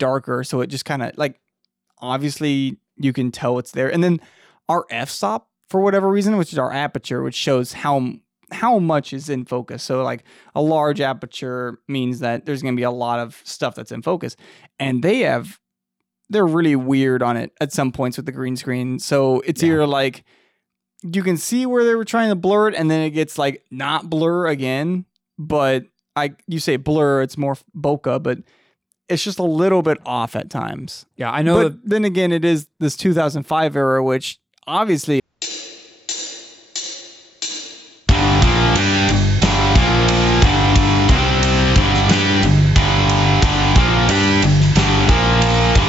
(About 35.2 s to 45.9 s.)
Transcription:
35.42 closed hi-hat
36.09 closed hi-hat
36.76 closed hi-hat
37.42 closed hi-hat
38.09 fingered electric bass G1, overdriven electric guitar G2 D3 G3, kick, ride
38.42 fingered electric bass A#1, overdriven electric guitar A#2 F3 A#3, kick, ride
38.75 fingered electric bass G2, overdriven electric guitar G3 D4 G4, ride
39.08 fingered electric bass G1, overdriven electric guitar G2 D3, ride
39.42 fingered electric bass G1, overdriven electric guitar G2 D3 G3, snare, ride
39.75 fingered electric bass A#1, overdriven electric guitar A#2 F3 A#3, kick, ride
40.08 ride
40.42 fingered electric bass G1, overdriven electric guitar G2 D3 G3, kick, ride
40.76 kick, ride
41.09 fingered electric bass C2, overdriven electric guitar C3 G3 C4, kick, ride
41.43 ride
41.76 fingered electric bass G1, overdriven electric guitar G2 D3 G3, kick, ride
41.94 snare
42.08 fingered electric bass G2, overdriven electric guitar G3 D4 G4, snare, ride
42.42 fingered electric bass G1, overdriven electric guitar G2 D3, ride
42.75 fingered electric bass G1, overdriven electric guitar G2 D3 G3, kick, ride
43.09 ride
43.42 fingered electric bass G1, overdriven electric guitar G2 D3 G3, kick, ride
43.76 fingered electric bass A#1, overdriven electric guitar A#2 F3 A#3, kick, ride
44.08 fingered electric bass G2, overdriven electric guitar G3 D4 G4, ride
44.42 fingered electric bass G1, overdriven electric guitar G2 D3, ride
44.60 snare
44.75 fingered electric bass G1, overdriven electric guitar G2 D3 G3, snare, ride
45.08 fingered electric bass A#1, overdriven electric guitar A#2 F3 A#3, kick, ride
45.42 ride
45.75 fingered electric bass G1, overdriven electric guitar G2 D3 G3, kick, ride

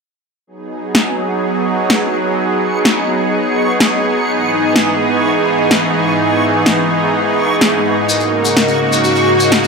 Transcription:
0.47 supersaw synth F#3 B3 D#4 G#4, synth texture C#6
0.95 snare
1.90 snare
2.85 snare
3.80 snare
4.28 supersaw synth G#2 E3
4.76 snare
5.71 snare
6.66 snare
7.61 snare
8.09 supersaw synth C#3 A#3 F#4, analog synth lead A#4, maracas
8.20 maracas
8.45 maracas
8.57 snare, maracas
8.68 maracas
8.92 maracas
9.04 analog synth lead F#4, maracas
9.16 maracas
9.40 maracas
9.52 snare, maracas
9.64 maracas

